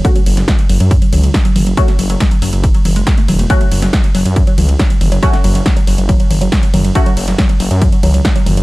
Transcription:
<<
  \new Staff \with { instrumentName = "Synth stab" } { \time 4/4 \key fis \minor \tempo 4 = 139 <a cis' fis'>8 r2. r8 | <a cis' fis'>8 r2. r8 | <a cis' fis'>8 r2. r8 | <a cis' fis'>8 r2. r8 |
<a cis' fis'>8 r2. r8 | }
  \new Staff \with { instrumentName = "Synth arpeggio sound" } { \clef bass \time 4/4 \key fis \minor fis16 fis16 fis16 fis16 fis16 fis16 fis16 fis16 fis16 fis16 fis16 fis16 fis16 fis16 fis16 fis16 | fis16 fis16 fis16 fis16 fis16 fis16 fis16 fis16 fis16 fis16 fis16 gis16 gis16 a16 fis16 a16 | fis16 fis16 fis16 fis16 fis16 fis16 fis16 fis16 fis16 fis16 fis16 fis16 fis16 fis16 fis16 fis16 | fis16 fis16 fis16 fis16 fis16 fis16 fis16 fis16 fis16 fis16 fis16 fis16 fis16 fis16 fis16 fis16 |
fis16 fis16 fis16 fis16 fis16 fis16 fis16 fis16 fis16 fis16 fis16 fis16 fis16 fis16 fis16 fis16 | }
  \new Staff \with { instrumentName = "Detuned saw bass" } { \clef bass \time 4/4 \key fis \minor r8 fis,,8 r8 fis,,16 fis,8 r16 cis,8 r8 fis,,8 | r8 fis,,8 r8 fis,,16 fis,,8 r16 fis,,8 r8 e,,8 | r8 fis,,8 r8 fis,,16 fis,8 r16 cis,8 r8 fis,,8 | r8 fis,,8 r8 fis,,16 fis,,8 r16 fis,,8 r8 fis,,8 |
r8 fis,,8 r8 fis,,16 fis,8 r16 cis,8 r8 fis,,8 | }
  \new DrumStaff \with { instrumentName = "Drums" } \drummode { \time 4/4 <hh bd cymr>16 <hh cymr>16 <hho cymr>16 <hh cymr sn>16 <hh bd cymr sn>16 <hh cymr>16 <hho cymr>16 <hh cymr>16 <hh bd cymr>16 <hh cymr>16 <hho cymr toml>16 <hh cymr>16 <hh bd cymr sn>16 <hh cymr>16 <hho cymr toml>16 <hh cymr>16 | <hh bd cymr>16 <hh cymr sn>16 <hho cymr>16 <hh cymr>16 <hh bd cymr sn>16 <hh cymr>16 <hho cymr>16 <hh cymr>16 <hh bd cymr>16 <hh cymr>16 <hho cymr toml>16 <hh cymr>16 <hh bd cymr sn>16 <hh cymr>16 <hho cymr toml>16 <hh cymr>16 | <hh bd cymr>16 <hh cymr>16 <hho cymr>16 <hh cymr sn>16 <hh bd cymr sn>16 <hh cymr>16 <hho cymr>16 <hh cymr>16 <hh bd cymr>16 <hh cymr>16 <hho cymr toml>16 <hh cymr>16 <hh bd cymr sn>16 <hh cymr>16 <hho cymr toml>16 <hh cymr>16 | <hh bd cymr>16 <hh cymr sn>16 <hho cymr>16 <hh cymr>16 <hh bd cymr sn>16 <hh cymr>16 <hho cymr>16 <hh cymr>16 <hh bd cymr>16 <hh cymr>16 <hho cymr toml>16 <hh cymr>16 <hh bd cymr sn>16 <hh cymr>16 <hho cymr toml>16 <hh cymr>16 |
<hh bd cymr>16 <hh cymr>16 <hho cymr>16 <hh cymr sn>16 <hh bd cymr sn>16 <hh cymr>16 <hho cymr>16 <hh cymr>16 <hh bd cymr>16 <hh cymr>16 <hho cymr toml>16 <hh cymr>16 <hh bd cymr sn>16 <hh cymr>16 <hho cymr toml>16 <hh cymr>16 | }
>>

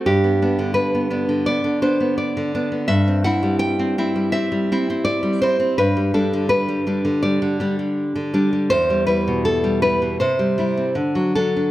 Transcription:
\new Staff \with { instrumentName = "Nylon-string guitar" } { \time 4/4 \key g \major \tempo 4 = 82 << { g'4 b'4 d''8 c''8 d''4 | e''8 fis''8 g''4 e''4 d''8 c''8 | b'8 a'8 b'4 d''8 r4. | c''8 b'8 a'8 b'8 c''4. a'8 | } \\ { g,16 b16 <b d'>16 d8 b16 <b d'>16 d16 b16 d16 <b d'>16 b8 d16 <b d'>16 b16 | g,16 c'16 <c' e'>16 g8 c'16 <c' e'>16 g16 c'16 g16 <c' e'>16 c'8 g16 <c' e'>16 c'16 | g,16 g16 <g d'>16 d8 g16 <g d'>16 d16 g16 d16 <g d'>16 g8 d16 <g d'>16 g16 | e,16 g16 <g e'>16 b,8 g16 <g e'>16 b,16 c16 g16 <g e'>16 c'16 d16 fis16 <fis d'>16 d'16 | } >> }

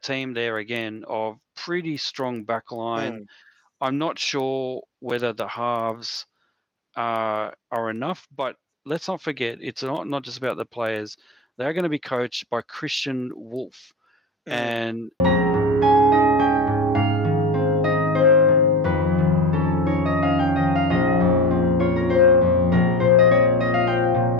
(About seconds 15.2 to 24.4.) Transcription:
\new Staff \with { instrumentName = "Harp" } { \time 3/4 \key bes \dorian \tempo 4 = 100 << { <des'' f'' aes'' bes''>4 aes''8 ees''8 g''4 | f''4. ees''8 c''4 | ces''4 a'8 cis''16 ees''16 f''16 g''16 ees''16 f''16 | ees''4. des''16 bes'16 c''4 |
bes'8 c''16 ees''16 des''8 ees''16 f''16 g''4 | } \\ { <des, f'>8 aes,8 des'8 ees'8 des'8 aes,8 | aes,8 ees8 c'8 ees'8 c'8 ees8 | f,8 ees8 cis'8 ees'8 cis'8 ees8 | bes,,8 f,8 c'8 f'8 c'8 f,8 |
bes,,8 bes,8 c'8 f'8 c'8 bes,8 | } >> }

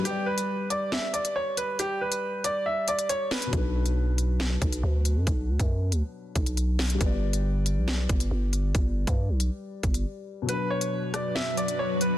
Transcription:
<<
  \new Staff \with { instrumentName = "Upright piano" } { \time 4/4 \key g \lydian \tempo 4 = 138 g'8 b'4 d''8 e''8 d''8 cis''8 b'8 | g'8 b'4 d''8 e''8 d''8 cis''8 b'8 | r1 | r1 |
r1 | r1 | b'8 cis''4 d''8 e''8 d''8 cis''8 b'8 | }
  \new Staff \with { instrumentName = "Grand piano" } { \time 4/4 \key g \lydian <g g' b' d''>1~ | <g g' b' d''>1 | <b, fis d' b'>1~ | <b, fis d' b'>1 |
<g g' b' d''>1~ | <g g' b' d''>1 | <b, fis d' b'>1 | }
  \new Staff \with { instrumentName = "Ambient pad" } { \time 4/4 \key g \lydian r1 | r1 | r1 | r1 |
r1 | r1 | <fis d' b'>1 | }
  \new Staff \with { instrumentName = "808-style bass" } { \clef bass \time 4/4 \key g \lydian r1 | r1 | b,,2~ b,,8 b,,8 d,8. fis,16 | b,,8 d,16 fis,8. d,16 r8. b,,4. |
g,,4.~ g,,16 b,,8. g,,8 g,,4 | g,,8. g,8 b,,8 r8. g,,8 r4 | r1 | }
  \new DrumStaff \with { instrumentName = "Drums" } \drummode { \time 4/4 hh8. hh16 r8 hh8 sn8 hh16 hh16 r8 hh8 | hh8. hh16 r8 hh8 r8 hh16 hh16 hh8 <hho sn>16 hh16 | <hh bd>8. hh16 r8 hh8 sn8 <hh bd>16 hh16 r8 hh8 | <hh bd>8. <hh bd>16 r8 hh8 r8 <hh bd>16 hh16 hh8 <hho sn>16 hh16 |
<hh bd>8. hh16 r8 hh8 sn8 <hh bd>16 hh16 r8 hh8 | <hh bd>8. <hh bd>16 r8 hh8 r8 <hh bd>16 hh16 r4 | hh8. hh16 r8 <hh ss>8 sn8 hh16 hh16 r8 hh8 | }
>>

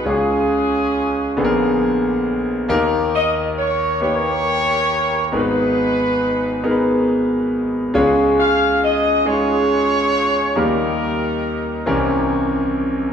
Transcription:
<<
  \new Staff \with { instrumentName = "Horn section" } { \time 6/8 \key gis \minor \tempo 4. = 46 <cis' eis' gis'>2 r4 | r8 dis''8 cis''8 <g' ais' cis''>4. | <dis' gis' b'>2 r4 | \key des \major r8 f''8 ees''8 <f' aes' des''>4. |
<ees' g' bes'>2 r4 | }
  \new Staff \with { instrumentName = "Grand piano" } { \time 6/8 \key gis \minor <gis cis' eis' gis'>4~ <gis cis' eis' gis'>16 r16 <d b gis' a' ais'>4~ <d b gis' a' ais'>16 r16 | <ais dis' g' ais'>4~ <ais dis' g' ais'>16 r16 <ais dis' g' b' cis''>4~ <ais dis' g' b' cis''>16 r16 | <b dis' gis' ais' b'>4~ <b dis' gis' ais' b'>16 r16 <b dis' gis' ais' b'>4~ <b dis' gis' ais' b'>16 r16 | \key des \major <aes des' f' aes' des''>4~ <aes des' f' aes' des''>16 r16 <aes des' ees' f' aes' des''>4~ <aes des' ees' f' aes' des''>16 r16 |
<g bes ees' g' bes'>4~ <g bes ees' g' bes'>16 r16 <e c' des' g' bes'>4~ <e c' des' g' bes'>16 r16 | }
  \new Staff \with { instrumentName = "Grand piano" } { \clef bass \time 6/8 \key gis \minor <cis, cis>4. <ais,, ais,>4. | <dis, dis>2. | <gis,, gis,>2. | \key des \major <des, des>2. |
<ees, ees>4. <c, c>4. | }
>>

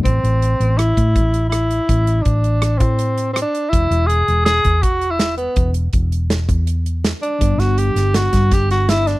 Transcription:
<<
  \new Staff \with { instrumentName = "Tenor saxophone" } { \time 5/4 \key a \dorian \tempo 4 = 163 c'2 e'2 e'4~ | e'4 d'4. c'4. c'16 d'8. | e'4 gis'4 gis'4 fis'8. e'8. b8~ | b8 r1 d'8~ |
d'8 fis'8 g'4 fis'4 g'8 fis'8 e'8 d'8 | }
  \new Staff \with { instrumentName = "Tine electric piano" } { \time 5/4 \key a \dorian r1 r4 | r1 r4 | r1 r4 | r1 r4 |
<d g b d'>1~ <d g b d'>4 | }
  \new Staff \with { instrumentName = "Fingered electric bass" } { \clef bass \time 5/4 \key a \dorian a,,8 a,,4 a,,4 a,8 a,,2 | a,,4 a,,4. a,2 r8 | e,,8 e,,4 e,,4 e,8 e,,2 | e,,4 e,,4. e,2 r8 |
g,,8 g,,4 g,,4 g,8 g,,2 | }
  \new DrumStaff \with { instrumentName = "Drums" } \drummode { \time 5/4 <hh bd>8 hh8 hh8 hh8 <hh ss>8 <hh bd>8 <hh bd>8 hh8 <hh ss>8 hh8 | <hh bd>8 hh8 <hh bd>8 hh8 <hh ss>8 <hh bd>8 hh8 hh8 <hh ss>8 hh8 | <hh bd>8 hh8 hh8 hh8 <hh sn>8 <hh bd>8 <hh bd>8 hh8 <hh sn>8 hh8 | <hh bd>8 hh8 <hh bd>8 hh8 <hh sn>8 <hh bd>8 hh8 hh8 <hh sn>8 hh8 |
<hh bd>8 <hh sn>8 hh8 <hh sn>8 <hh sn>8 <hh bd sn>8 <hh bd sn>8 <hh sn>8 <hh sn>8 <hh sn>8 | }
>>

